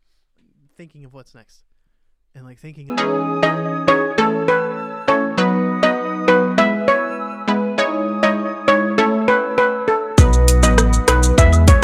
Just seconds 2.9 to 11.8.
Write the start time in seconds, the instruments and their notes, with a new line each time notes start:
Already playing: flute section G#5
2.97 synth pluck E3 C#4 D#4 G#4, flute section C#5 D#6
3.43 synth pluck E3 C#4 D#4 G#4, steel pan D#5
3.88 synth pluck E3 C#4 D#4 G#4, steel pan C#5
4.18 synth pluck E3 A3 C#4 A4, steel pan A4, flute section A5 E6
4.48 steel pan B4
5.08 synth pluck E3 A3 C#4 A4, steel pan C#5
5.38 synth pluck F#3 B3 D#4 B4, flute section B4 D#5 F#5 D#6
5.83 synth pluck F#3 B3 D#4 B4, steel pan D#5
6.28 synth pluck F#3 B3 D#4 B4, steel pan B4
6.58 synth pluck G#3 B3 E4 B4, flute section B4 G#5 E6, steel pan E5
6.88 steel pan C#5
7.48 synth pluck G#3 B3 E4 B4
7.78 synth pluck G#3 D#4 E4 C#5, flute section C#5 D#6
8.23 synth pluck G#3 D#4 E4 C#5, steel pan D#5
8.68 synth pluck G#3 D#4 E4 C#5, steel pan C#5
8.98 synth pluck A3 C#4 E4 C#5, steel pan A4, flute section A5 E6
9.28 steel pan B4
9.58 steel pan B4
9.88 steel pan A4
10.18 sub bass B1, synth pluck F#3 B3 D#4 B4, flute section B4 D#5 F#5 D#6, kick, high woodblock, shaker
10.33 shaker
10.48 closed hi-hat, cabasa, shaker
10.63 sub bass A1, synth pluck F#3 B3 D#4 B4, steel pan D#5, shaker
10.78 cross-stick, high woodblock, shaker
10.93 shaker
11.08 sub bass B1, synth pluck F#3 B3 D#4 B4, steel pan B4, cross-stick, closed hi-hat, cabasa, high woodblock, shaker
11.23 shaker
11.38 sub bass E2, synth pluck G#3 B3 E4 B4, steel pan E5, flute section G#5 E6, kick, shaker
11.53 high woodblock, shaker
11.67 steel pan C#5, kick, closed hi-hat, cabasa, shaker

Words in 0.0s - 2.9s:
thinking of what's next. and like thinking